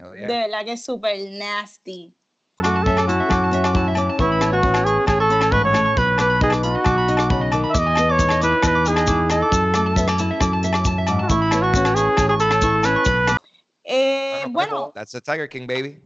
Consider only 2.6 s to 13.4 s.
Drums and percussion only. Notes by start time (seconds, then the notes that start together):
2.64 cross-stick, closed hi-hat, low agogo
2.86 kick
2.97 cross-stick, low agogo
3.09 closed hi-hat
3.30 kick, cross-stick, low agogo
3.53 closed hi-hat
3.64 cross-stick, low agogo
3.75 kick
3.95 closed hi-hat, low agogo
4.19 kick
4.41 cross-stick, closed hi-hat, low agogo
4.63 kick
4.74 cross-stick, low agogo
4.86 closed hi-hat
5.07 kick, cross-stick, low agogo
5.30 closed hi-hat
5.41 cross-stick, low agogo
5.52 kick
5.74 cross-stick, closed hi-hat, low agogo
5.97 kick
6.18 cross-stick, closed hi-hat, low agogo
6.41 kick
6.50 cross-stick, low agogo
6.63 closed hi-hat
6.84 kick, cross-stick, low agogo
7.08 closed hi-hat
7.17 cross-stick, low agogo
7.30 kick
7.52 closed hi-hat, low agogo
7.75 kick, maracas
7.95 cross-stick, closed hi-hat, low agogo, maracas
8.19 kick, maracas
8.29 cross-stick, low agogo
8.42 closed hi-hat, maracas
8.63 kick, cross-stick, low agogo, maracas
8.86 closed hi-hat, maracas
8.96 cross-stick, low agogo
9.07 kick, maracas
9.30 cross-stick, closed hi-hat, low agogo, maracas
9.52 kick, maracas
9.74 cross-stick, closed hi-hat, low agogo, maracas
9.96 kick, maracas
10.08 cross-stick, low agogo
10.18 closed hi-hat, maracas
10.40 kick, cross-stick, low agogo, maracas
10.63 closed hi-hat, maracas
10.73 cross-stick, low agogo
10.85 kick, maracas
11.07 closed hi-hat, low agogo, maracas
11.30 kick, maracas
11.51 cross-stick, closed hi-hat, low agogo, maracas
11.74 kick, maracas
11.85 cross-stick, low agogo
11.96 closed hi-hat, maracas
12.17 kick, cross-stick, low agogo, maracas
12.40 closed hi-hat, maracas
12.51 cross-stick, low agogo
12.62 kick, maracas
12.83 cross-stick, closed hi-hat, low agogo, maracas
13.05 kick, maracas
13.27 cross-stick, closed hi-hat, low agogo, maracas